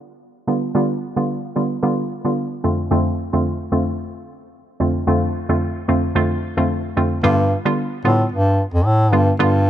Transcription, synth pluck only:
0.47 0.67 D3 medium
0.47 0.67 G3 medium
0.47 0.67 B3 medium
0.47 0.67 F4 medium
0.75 0.94 D3 medium
0.75 0.94 G3 medium
0.75 0.94 B3 medium
0.75 0.94 F4 loud
1.16 1.34 D3 medium
1.16 1.34 G3 medium
1.16 1.34 B3 medium
1.16 1.34 F4 medium
1.56 1.75 D3 medium
1.56 1.75 G3 medium
1.56 1.75 B3 medium
1.56 1.75 F4 medium
1.83 2.02 D3 medium
1.83 2.02 G3 medium
1.83 2.02 B3 medium
1.83 2.02 F4 loud
2.25 2.61 D3 medium
2.25 2.61 G3 medium
2.25 2.61 B3 medium
2.25 2.61 F4 medium
2.64 2.89 F2 medium
2.64 2.89 D3 medium
2.64 2.89 A3 medium
2.64 2.89 C4 medium
2.64 2.89 F4 medium
2.91 3.10 F2 medium
2.91 3.10 D3 medium
2.91 3.10 A3 medium
2.91 3.10 C4 medium
2.91 3.10 F4 loud
3.33 3.50 F2 medium
3.33 3.50 D3 medium
3.33 3.50 A3 medium
3.33 3.50 C4 medium
3.33 3.50 F4 medium
3.72 3.91 F2 medium
3.72 3.91 D3 medium
3.72 3.91 A3 medium
3.72 3.91 C4 medium
3.72 3.91 F4 medium
4.80 4.99 F2 medium
4.80 4.99 D3 medium
4.80 4.99 A3 medium
4.80 4.99 C4 medium
4.80 4.99 F4 medium
5.07 5.26 F2 medium
5.07 5.26 D3 medium
5.07 5.26 A3 medium
5.07 5.26 C4 medium
5.07 5.26 F4 loud
5.49 5.66 F2 medium
5.49 5.66 D3 medium
5.49 5.66 A3 medium
5.49 5.66 C4 medium
5.49 5.66 F4 medium
5.88 6.07 F2 medium
5.88 6.07 D3 medium
5.88 6.07 A3 medium
5.88 6.07 C4 medium
5.88 6.08 F4 medium
6.15 6.34 F2 medium
6.15 6.34 D3 medium
6.15 6.34 A3 medium
6.15 6.34 C4 medium
6.15 6.35 F4 loud
6.57 6.94 F2 medium
6.57 6.94 D3 medium
6.57 6.94 A3 medium
6.57 6.94 C4 medium
6.57 6.94 F4 medium
6.97 7.22 F2 medium
6.97 7.22 D3 medium
6.97 7.22 A3 medium
6.97 7.22 C4 medium
6.97 7.22 F4 medium
7.23 7.42 D3 loud
7.23 7.42 G3 medium
7.23 7.43 B3 medium
7.23 7.43 F4 loud
7.65 7.82 D3 medium
7.65 7.83 G3 medium
7.65 7.83 B3 medium
7.65 7.83 F4 medium
8.04 8.23 D3 medium
8.04 8.24 G3 medium
8.04 8.24 B3 medium
8.04 8.24 F4 medium
9.12 9.31 D3 medium
9.12 9.32 G3 medium
9.12 9.32 B3 medium
9.12 9.32 F4 medium
9.39 9.58 D3 loud
9.39 9.59 G3 medium
9.39 9.59 B3 medium
9.39 9.59 F4 loud

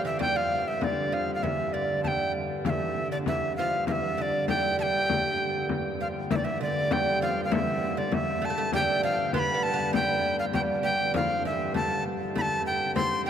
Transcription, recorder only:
0.06 0.20 E5 medium
0.21 0.38 G5 loud
0.36 0.69 F5 medium
0.68 0.85 E5 medium
0.84 1.15 D5 medium
1.13 1.34 F5 medium
1.34 1.44 F5 medium
1.43 1.75 E5 medium
1.73 2.03 D5 medium
2.04 2.32 G5 medium
2.04 2.09 A5 medium
2.66 3.08 E5 medium
2.66 2.71 F5 medium
3.12 3.18 D5 medium
3.28 3.55 E5 medium
3.57 3.85 F5 medium
3.87 3.93 F5 medium
3.92 4.17 E5 medium
4.17 4.23 E5 medium
4.22 4.48 D5 medium
4.49 4.77 G5 medium
4.80 5.66 G5 medium
4.80 4.84 A5 medium
6.01 6.08 F5 medium
6.31 6.37 E5 medium
6.37 6.46 D5 medium
6.44 6.61 E5 medium
6.62 6.94 D5 medium
6.92 7.22 G5 medium
7.22 7.44 F5 medium
7.44 7.54 F5 medium
7.52 8.00 E5 loud
7.98 8.16 D5 medium
8.14 8.47 E5 medium
8.45 8.74 A5 medium
8.74 9.02 G5 loud
9.04 9.32 F5 loud
9.34 9.40 C6 medium
9.39 9.65 B5 medium
9.63 9.94 A5 medium
9.94 10.36 G5 medium
10.39 10.45 F5 medium
10.54 10.61 G5 medium
10.84 11.12 G5 medium
11.16 11.43 F5 medium
11.46 11.73 E5 medium
11.76 12.03 A5 medium
12.38 12.65 A5 loud
12.38 12.42 B5 medium
12.66 12.94 G5 medium
12.96 13.24 C6 medium
13.26 13.30 G5 medium

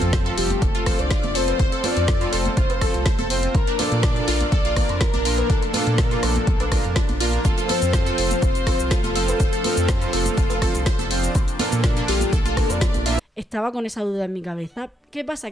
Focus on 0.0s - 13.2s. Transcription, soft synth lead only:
0.38 0.63 G4 medium
0.62 1.01 A4 loud
0.99 1.37 D5 loud
1.35 1.85 C5 loud
1.84 2.34 D5 loud
2.33 2.56 C5 loud
2.57 2.83 C5 loud
2.81 3.30 A4 medium
3.55 3.80 A#4 loud
3.79 4.51 D5 loud
4.52 5.02 D5 loud
5.01 5.51 A#4 loud
5.50 6.00 A4 loud
5.98 6.24 A#4 loud
6.23 7.20 A4 medium
7.45 7.71 A4 loud
7.69 8.42 C5 loud
8.42 8.93 C5 loud
8.91 9.39 A4 loud
9.40 9.90 A4 loud
9.89 10.15 C5 loud
10.13 11.11 A4 loud
12.08 12.31 G4 medium
12.33 12.71 A4 medium
12.70 13.05 D5 loud
13.06 13.20 E5 loud

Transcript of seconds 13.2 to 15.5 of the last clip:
estaba con esa duda en mi cabeza. ¿Qué pasa?